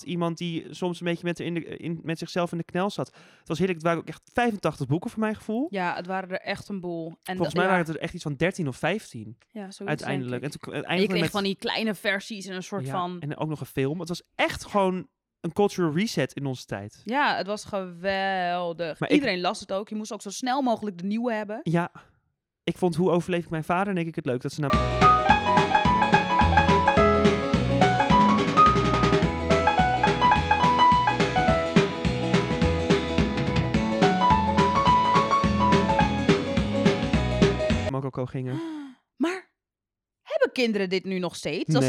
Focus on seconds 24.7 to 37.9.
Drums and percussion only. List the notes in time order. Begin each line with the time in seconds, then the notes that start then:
24.73 kick, ride
24.90 ride
25.01 snare, ride
25.19 ride
25.29 kick, snare, ride
25.46 ride
25.57 snare, ride
25.74 ride
25.85 kick, ride
26.02 ride
26.12 snare, ride
26.30 ride
26.41 kick, snare, ride
26.58 kick, ride
26.68 snare, ride
26.86 ride
26.96 kick, ride
27.14 ride
27.25 snare, ride
27.42 ride
27.53 kick, snare, ride
27.71 ride
27.81 snare, ride
27.99 ride
28.10 kick, snare
28.19 snare
28.29 snare
28.38 snare
28.47 snare
28.57 snare
28.66 kick, snare
28.75 snare
28.84 snare
28.93 snare
29.03 snare
29.12 snare
29.22 kick, ride
29.40 ride
29.50 snare, ride
29.68 ride
29.79 kick, ride
29.96 ride
30.07 snare, ride
30.24 kick, snare, ride
30.35 kick, ride
30.52 ride
30.63 snare, ride
30.80 ride
30.91 kick, ride
31.09 ride
31.20 snare, ride
31.37 kick, snare, ride
31.48 kick, ride
31.66 ride
31.76 snare, ride
31.94 ride
32.04 kick, ride
32.23 ride
32.34 snare, ride
32.50 kick, snare, ride
32.61 kick, ride
32.79 ride
32.90 snare, ride
33.08 ride
33.18 kick, snare
33.37 high tom
33.47 mid tom
33.56 mid tom
33.74 kick, ride
33.91 ride
34.02 snare, ride
34.20 ride
34.29 kick, ride
34.47 ride
34.58 snare, ride
34.76 kick, ride
34.87 kick, ride
35.04 ride
35.15 snare, ride
35.32 ride
35.43 kick, ride
35.61 ride
35.72 snare, ride
35.89 kick, snare, ride
36.00 kick, ride
36.18 ride
36.29 snare, ride
36.46 ride
36.57 kick, ride
36.75 ride
36.85 snare, ride
37.02 kick, ride
37.13 kick, ride
37.31 ride
37.42 snare, ride
37.59 ride
37.70 kick, ride